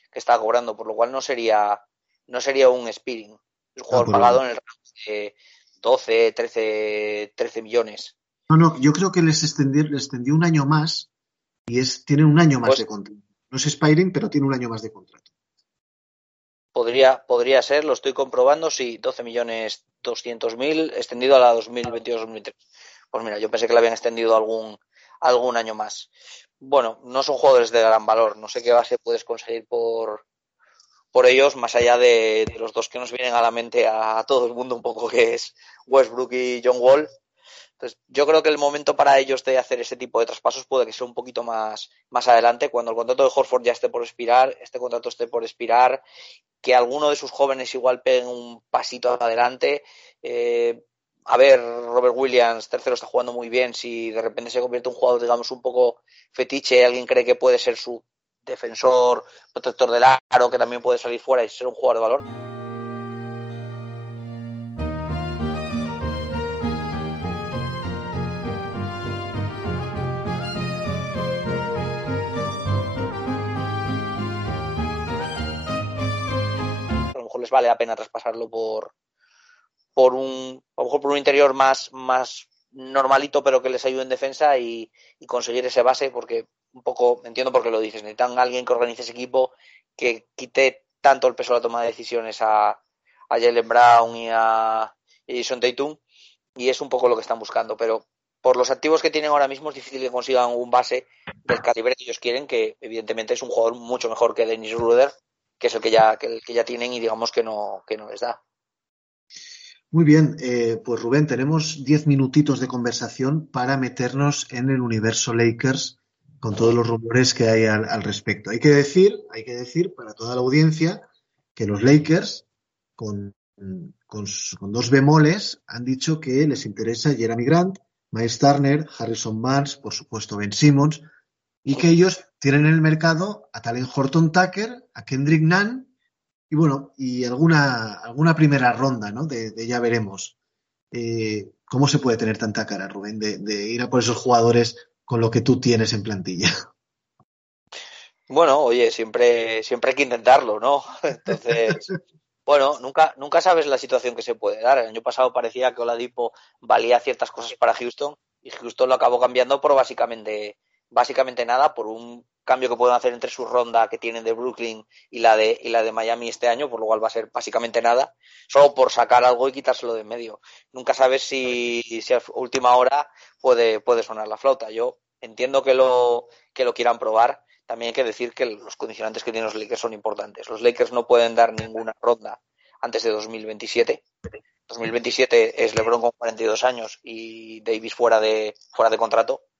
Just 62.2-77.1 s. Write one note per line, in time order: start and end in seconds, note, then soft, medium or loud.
62.25 64.54 A#2 soft
62.25 63.48 A#3 soft
62.25 64.54 A#3 soft
62.25 63.49 D#4 soft
62.25 64.12 G4 medium
62.25 64.12 G5 medium
62.30 64.17 D#5 medium
63.50 64.73 A#3 soft
63.50 64.74 D4 soft
64.16 64.58 D5 soft
64.16 64.58 F5 soft
64.78 65.06 D#2 medium
64.78 64.86 D#2 medium
64.78 64.86 A#3 medium
64.78 65.10 D#4 medium
64.78 65.07 D#4 medium
64.78 64.87 D#5 loud
65.08 65.37 D#2 medium
65.08 65.17 D#2 medium
65.08 65.17 A#3 medium
65.08 65.40 F4 medium
65.08 65.39 F4 medium
65.08 65.39 F5 loud
65.39 65.67 D#2 medium
65.39 65.48 D#2 medium
65.39 65.84 A#3 medium
65.39 65.48 A#3 medium
65.39 65.85 D#4 medium
65.39 65.55 G4 medium
65.39 65.56 G4 medium
65.39 65.55 G5 loud
65.54 65.71 D#5 medium
65.54 65.70 D#5 medium
65.54 65.71 D#6 loud
65.70 65.78 D#2 medium
65.70 65.79 D#2 medium
65.70 65.98 D#2 medium
65.70 65.79 A#3 medium
65.70 65.87 D5 medium
65.70 65.86 D5 medium
65.70 65.86 D6 loud
65.86 66.00 A#4 medium
65.86 65.92 A#4 medium
65.86 66.02 A#5 medium
66.01 66.29 D#2 medium
66.01 66.09 D#2 medium
66.01 66.09 A#3 medium
66.01 66.15 C5 medium
66.01 66.31 C5 medium
66.01 66.31 C6 loud
66.31 66.39 D#2 medium
66.31 66.40 D#2 medium
66.31 66.59 D#2 medium
66.31 66.41 A#3 medium
66.31 66.63 A#4 medium
66.31 66.61 A#5 loud
66.61 66.70 D#2 medium
66.61 66.90 D#2 medium
66.61 66.70 A#3 medium
66.61 67.06 A#3 medium
66.61 67.07 D#4 medium
66.61 66.92 G#4 medium
66.61 66.93 G#4 medium
66.61 66.92 G#5 loud
66.92 67.00 D#2 medium
66.92 67.20 D#2 medium
66.92 67.00 A#3 medium
66.92 67.06 G4 medium
66.92 67.23 G4 medium
66.92 67.23 G5 loud
67.22 67.30 F1 medium
67.22 67.31 F2 medium
67.22 67.51 F2 medium
67.22 67.31 A#3 medium
67.22 67.52 G#4 medium
67.22 67.31 G#4 medium
67.22 67.53 G#5 loud
67.53 67.61 F1 medium
67.53 67.61 F2 medium
67.53 67.81 F2 medium
67.53 67.61 A#3 medium
67.53 67.85 C5 medium
67.53 67.61 C5 medium
67.53 67.84 C6 loud
67.83 67.92 F1 medium
67.83 68.11 F2 medium
67.83 67.93 F2 medium
67.83 67.91 A#3 medium
67.83 68.28 A#3 medium
67.83 68.28 D4 medium
67.83 68.14 A#4 medium
67.83 67.92 A#4 medium
67.83 68.14 A#5 loud
68.13 68.22 F1 medium
68.13 68.42 F2 medium
68.13 68.23 F2 medium
68.13 68.22 A#3 medium
68.13 68.45 G#4 medium
68.13 68.22 G#4 medium
68.13 68.44 G#5 loud
68.43 68.52 G1 medium
68.43 68.53 G2 medium
68.43 68.72 G2 medium
68.43 68.52 A#3 medium
68.43 68.73 G4 medium
68.43 68.54 G4 medium
68.43 68.75 G5 loud
68.74 68.82 G1 medium
68.74 68.83 G2 medium
68.74 69.02 G2 medium
68.74 68.82 A#3 medium
68.74 69.36 F4 medium
68.74 69.34 F4 medium
68.74 69.35 F5 loud
69.04 69.13 G1 medium
69.04 69.13 G2 medium
69.04 69.32 G2 medium
69.04 69.12 A#3 medium
69.04 69.49 A#3 medium
69.04 69.49 D#4 medium
69.34 69.43 G1 medium
69.34 69.43 G2 medium
69.34 69.63 G2 medium
69.34 69.42 A#3 medium
69.34 69.49 D#4 medium
69.34 69.50 D#4 medium
69.34 69.50 D#5 medium
69.49 69.67 G4 medium
69.49 69.65 G4 medium
69.49 69.65 G5 medium
69.64 69.73 F1 medium
69.64 69.73 F2 medium
69.64 69.93 F2 medium
69.64 69.72 G#3 medium
69.64 69.80 F4 medium
69.64 69.81 F4 loud
69.64 69.80 F5 loud
69.80 69.96 G#4 medium
69.80 69.95 G#4 medium
69.80 69.87 G#5 medium
69.94 70.03 F1 medium
69.94 70.03 F2 medium
69.94 70.23 F2 medium
69.94 70.02 G#3 medium
69.94 70.25 G4 medium
69.94 70.04 G5 loud
70.24 70.34 F1 medium
70.24 70.53 F2 medium
70.24 70.34 F2 medium
70.24 70.32 G#3 medium
70.24 70.69 G#3 medium
70.24 70.69 C4 medium
70.24 70.69 F4 medium
70.24 70.42 G#4 medium
70.24 70.41 G#4 loud
70.24 70.41 G#5 loud
70.40 70.54 F5 medium
70.40 70.47 F5 medium
70.40 70.56 F6 loud
70.55 70.64 F1 medium
70.55 70.83 F2 medium
70.55 70.64 F2 medium
70.55 70.63 G#3 medium
70.55 70.87 D#5 medium
70.55 70.86 D#5 loud
70.55 70.86 D#6 loud
70.85 70.93 F1 medium
70.85 71.13 F2 medium
70.85 70.94 F2 medium
70.85 70.93 G#3 medium
70.85 71.45 G#3 medium
70.85 71.16 D5 loud
70.85 70.94 D5 medium
70.85 71.16 D6 loud
71.15 71.23 F1 medium
71.15 71.43 F2 medium
71.15 71.24 F2 medium
71.15 71.24 G#3 medium
71.15 71.45 C5 loud
71.15 71.46 C5 loud
71.15 71.45 C6 loud
71.45 71.53 F1 medium
71.45 71.73 F2 medium
71.45 71.54 F2 medium
71.45 71.54 G#3 medium
71.45 71.89 G#3 medium
71.45 71.90 C4 medium
71.45 71.90 F4 medium
71.45 71.77 A#4 loud
71.45 71.76 A#4 loud
71.45 71.75 A#5 loud
71.75 71.83 F1 medium
71.75 72.03 F2 medium
71.75 71.85 F2 medium
71.75 71.84 G#3 medium
71.75 72.06 G#4 medium
71.75 72.05 G#5 loud
72.05 72.13 G1 medium
72.05 72.33 G2 medium
72.05 72.15 G2 medium
72.05 72.14 C4 medium
72.05 72.20 A#4 loud
72.05 72.37 A#4 loud
72.05 72.35 A#5 loud
72.35 72.43 G1 medium
72.35 72.63 G2 medium
72.35 72.45 G2 medium
72.35 72.44 C4 medium
72.35 72.49 D5 medium
72.35 72.44 D5 loud
72.35 72.66 D6 loud
72.66 72.74 G1 medium
72.66 72.93 G2 medium
72.66 72.75 G2 medium
72.66 73.09 C4 medium
72.66 72.75 C4 medium
72.66 73.10 E4 medium
72.66 72.79 C5 medium
72.66 72.96 C5 medium
72.66 72.97 C6 loud
72.96 73.04 G1 medium
72.96 73.23 G2 medium
72.96 73.05 G2 medium
72.96 73.04 C4 medium
72.96 73.02 A#4 medium
72.96 73.13 A#4 medium
72.96 73.02 A#5 loud
73.12 73.26 G4 medium
73.12 73.28 G4 medium
73.12 73.27 G5 medium
73.26 73.34 G#1 medium
73.26 73.53 G#2 medium
73.26 73.35 G#2 medium
73.26 73.34 C4 medium
73.26 73.56 G#4 loud
73.26 73.57 G#4 loud
73.26 73.34 G#5 loud
73.56 73.64 G#1 medium
73.56 73.83 G#2 medium
73.56 73.66 G#2 medium
73.56 73.65 C4 medium
73.56 74.16 G4 loud
73.56 74.15 G5 loud
73.85 73.93 G#1 medium
73.85 74.13 G#2 medium
73.85 73.95 G#2 medium
73.85 73.94 C4 medium
73.85 74.30 C4 medium
73.85 74.30 F4 medium
74.16 74.24 G#1 medium
74.16 74.43 G#2 medium
74.16 74.25 G#2 medium
74.16 74.25 C4 medium
74.16 74.46 F4 loud
74.16 74.47 F4 medium
74.16 74.47 F5 loud
74.46 74.54 D#2 medium
74.46 74.74 D#2 medium
74.46 74.55 D#2 medium
74.46 74.54 A#3 medium
74.46 74.76 G4 loud
74.46 74.77 G4 medium
74.46 74.77 G5 loud
74.76 74.84 D#2 medium
74.76 74.85 D#2 medium
74.76 75.05 D#2 medium
74.76 74.85 A#3 medium
74.76 75.06 G#4 loud
74.76 74.86 G#4 loud
74.76 75.07 G#5 loud
75.07 75.35 D#2 medium
75.07 75.16 D#2 medium
75.07 75.15 A#3 medium
75.07 75.51 A#3 medium
75.07 75.52 D#4 medium
75.07 75.23 A#4 loud
75.07 75.23 A#5 loud
75.21 75.36 G5 medium
75.21 75.29 G5 loud
75.21 75.38 G6 loud
75.36 75.46 D#2 medium
75.36 75.65 D#2 medium
75.36 75.46 D#2 medium
75.36 75.45 A#3 medium
75.36 75.50 F5 loud
75.36 75.45 F5 loud
75.36 75.68 F6 loud
75.66 75.76 G#1 medium
75.66 75.96 G#2 medium
75.66 75.77 G#2 medium
75.66 75.76 C4 medium
75.66 75.80 D#5 loud
75.66 75.76 D#5 loud
75.66 75.76 D#6 loud
75.98 76.06 G#1 medium
75.98 76.25 G#2 medium
75.98 76.07 G#2 medium
75.98 76.06 C4 medium
75.98 76.30 D5 loud
75.98 76.28 D5 loud
75.98 76.28 D6 loud
76.28 76.37 G#1 loud
76.28 76.56 G#2 medium
76.28 76.37 G#2 medium
76.28 76.72 C4 medium
76.28 76.37 C4 medium
76.28 76.72 D#4 medium
76.28 76.58 C5 loud
76.28 76.37 C5 loud
76.28 76.59 C6 loud
76.58 76.67 G#1 medium
76.58 76.86 G#2 medium
76.58 76.68 G#2 medium
76.58 76.67 C4 medium
76.58 76.72 G#4 loud
76.58 76.67 G#4 loud
76.58 76.89 G#5 loud
76.89 76.97 D2 loud
76.89 77.14 D2 medium
76.89 76.98 D2 medium
76.89 76.98 C4 medium
76.89 77.03 F4 loud
76.89 77.14 F4 loud
76.89 77.14 F5 loud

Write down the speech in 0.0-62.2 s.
que estaba cobrando, por lo cual no sería, no sería un speeding. Es un jugador ah, pagado en el rango de 12, 13, 13 millones. No, no, yo creo que les extendió, les extendió un año más y es, tiene un año más pues de contrato. No es Spiring, pero tiene un año más de contrato. Podría, podría ser, lo estoy comprobando, sí, 12 millones 200 mil extendido a la 2022-2023. Pues mira, yo pensé que le habían extendido algún, algún año más. Bueno, no son jugadores de gran valor, no sé qué base puedes conseguir por, por ellos, más allá de los dos que nos vienen a la mente a todo el mundo un poco, que es Westbrook y John Wall. Entonces, yo creo que el momento para ellos de hacer ese tipo de traspasos puede que sea un poquito más, más adelante, cuando el contrato de Horford ya esté por expirar, este contrato esté por expirar, que alguno de sus jóvenes igual peguen un pasito adelante. Eh, a ver, Robert Williams, tercero, está jugando muy bien. Si de repente se convierte en un jugador, digamos, un poco fetiche, alguien cree que puede ser su defensor, protector del aro, que también puede salir fuera y ser un jugador de valor,